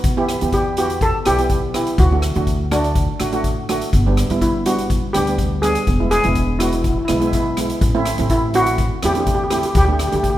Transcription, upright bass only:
0.04 E2
0.42 E2
1.27 B1
1.98 D2
2.36 D2
3.21 A1
3.93 G1
4.30 G1
5.15 D2
5.88 E1
6.25 E1
7.10 B1
7.81 A1
8.19 A1
9.04 E2
9.75 D2
10.13 D2

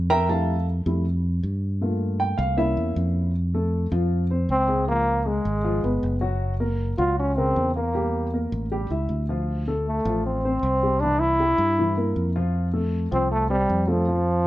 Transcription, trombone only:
4.51 C4
4.88 A#3
5.28 G#3
6.98 F4
7.19 C#4
7.37 C4
7.75 A#3
9.87 A3
10.26 C4
11.00 D4
11.19 E4
13.12 C4
13.31 A3
13.50 G3
13.89 F3

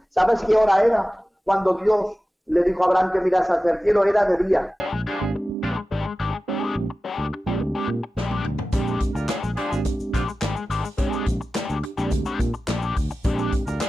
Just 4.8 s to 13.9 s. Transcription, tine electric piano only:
5.07 D4 G4
5.21 G#3 C4 D4 G4
6.48 G#3 C4 D4 G4
7.32 D4 G4
7.46 G#3 C4 D4 F4
7.53 G4
8.73 G#3 C4 D4 G4
9.58 D4 G4
9.71 G#3 C4 D4 F#4
9.78 G4
10.98 G#3 C4 D4 G4
11.83 D4 G4
11.98 G#3 C4 D4 G4
13.25 G#3 C4 D4 G4

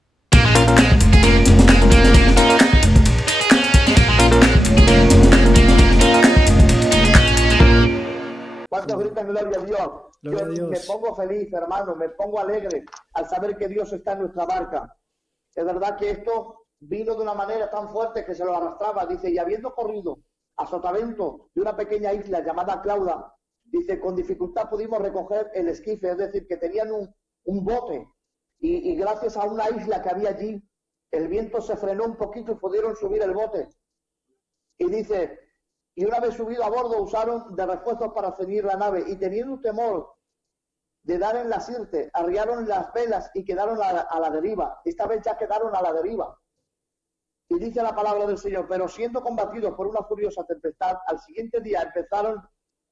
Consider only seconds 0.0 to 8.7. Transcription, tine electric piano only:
0.55 A#3 C#4 F4 A#4
0.68 A#3 C#4 F4 A#4
1.23 A#3 C#4 F4 A#4
1.82 A#3 C#4 F4 A#4
2.37 A#3 C#4 F4 A#4
2.49 A#3 C#4 F4 A#4
4.19 A#3 C#4 F4 A#4
4.32 A#3 C#4 F4 A#4
4.87 A#3 C#4 F4 A#4
5.46 A#3 C#4 F4 A#4
6.01 A#3 C#4 F4 A#4
6.14 A#3 C#4 F4 A#4
7.60 A#3 C#4 F4 A#4

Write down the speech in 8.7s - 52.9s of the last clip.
¿Cuántos gritan gloria a Dios? Yo me pongo feliz, hermano, me pongo alegre al saber que Dios está en nuestra barca. Es verdad que esto vino de una manera tan fuerte que se lo arrastraba. Dice, y habiendo corrido a sotavento de una pequeña isla llamada Clauda, dice, con dificultad pudimos recoger el esquife, es decir, que tenían un, un bote. Y, y, gracias a una isla que había allí, el viento se frenó un poquito y pudieron subir el bote. Y dice, y una vez subido a bordo usaron de refuerzos para seguir la nave y teniendo temor de dar en la sirte, arriaron las velas y quedaron a la, deriva. Esta vez ya quedaron a la deriva. Y dice la palabra del Señor, pero siendo combatidos por una furiosa tempestad, al siguiente día empezaron